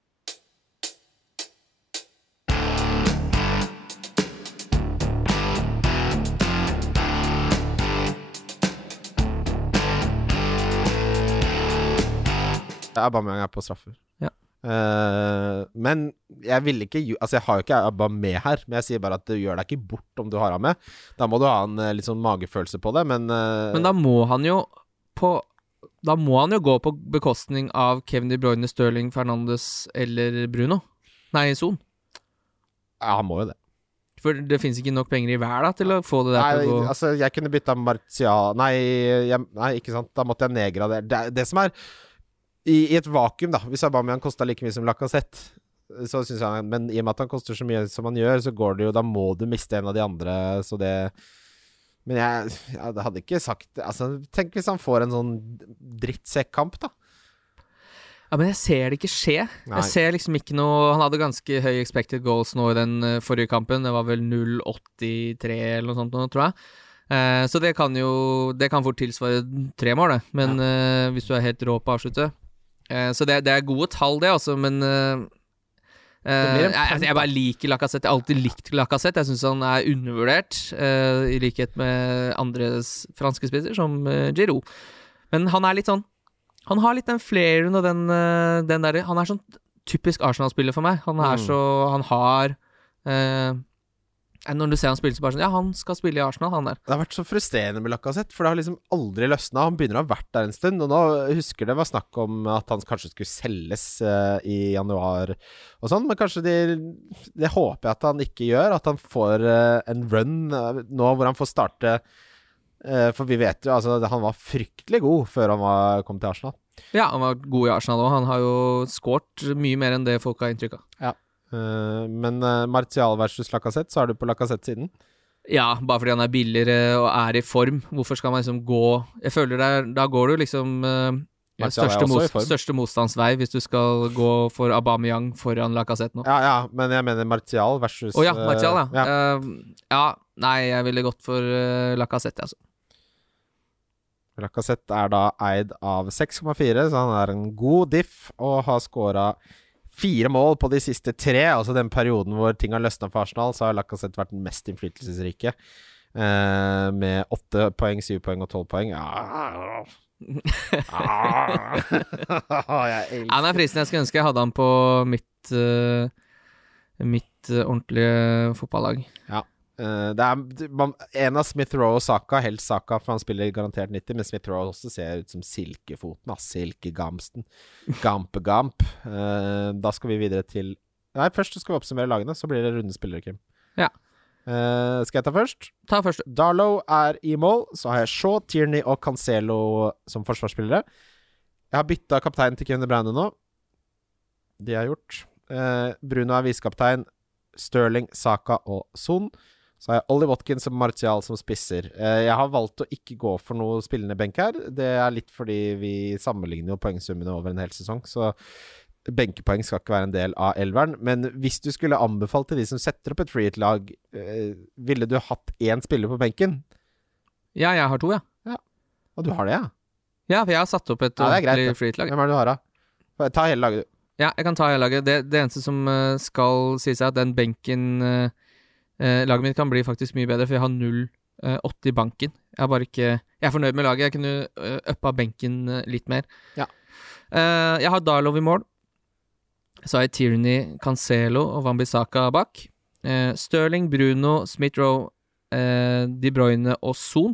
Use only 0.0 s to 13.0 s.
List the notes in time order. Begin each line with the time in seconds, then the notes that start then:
0.28 closed hi-hat
0.83 closed hi-hat
1.39 closed hi-hat
1.94 closed hi-hat
2.49 D1 D2 A2 D3, kick, closed hi-hat
2.78 closed hi-hat
3.05 D1 D2 A2, snare, closed hi-hat
3.33 G1 G2 D3 G3, kick, closed hi-hat
3.61 closed hi-hat
3.90 closed hi-hat
4.04 closed hi-hat
4.17 snare, closed hi-hat
4.46 closed hi-hat
4.59 closed hi-hat
4.73 D1 D2 A2, kick, closed hi-hat
5.00 D1 D2 A2, closed hi-hat
5.28 G1 G2 D3 G3, snare, closed hi-hat
5.55 D1 D2 A2, closed hi-hat
5.84 E1 E2 B2 E3, kick, closed hi-hat
6.11 D1 D2 A2, closed hi-hat
6.25 closed hi-hat
6.40 F1 F2 C3 F3, snare, closed hi-hat
6.67 D1 D2 A2, closed hi-hat
6.82 closed hi-hat
6.95 D1 D2 A2 D3, kick, closed hi-hat
7.24 closed hi-hat
7.51 D1 D2 A2, snare, closed hi-hat
7.79 G1 G2 D3 G3, kick, closed hi-hat
8.06 closed hi-hat
8.34 closed hi-hat
8.49 closed hi-hat
8.62 snare, closed hi-hat
8.90 closed hi-hat
9.04 closed hi-hat
9.18 D1 D2 A2, kick, closed hi-hat
9.46 D1 D2 A2, closed hi-hat
9.73 G1 G2 D3 G3, snare, closed hi-hat
10.02 D1 D2 A2, closed hi-hat
10.29 G1 G2 D3 G3, kick, closed hi-hat
10.58 closed hi-hat
10.71 closed hi-hat
10.85 A1 A2 E3 A3, snare, closed hi-hat
11.15 closed hi-hat
11.28 closed hi-hat
11.41 D1 D2 A2 D3, kick, closed hi-hat
11.70 closed hi-hat
11.98 D1 D2 A2, snare, closed hi-hat
12.25 G1 G2 D3 G3, kick, closed hi-hat
12.54 closed hi-hat
12.69 snare
12.82 closed hi-hat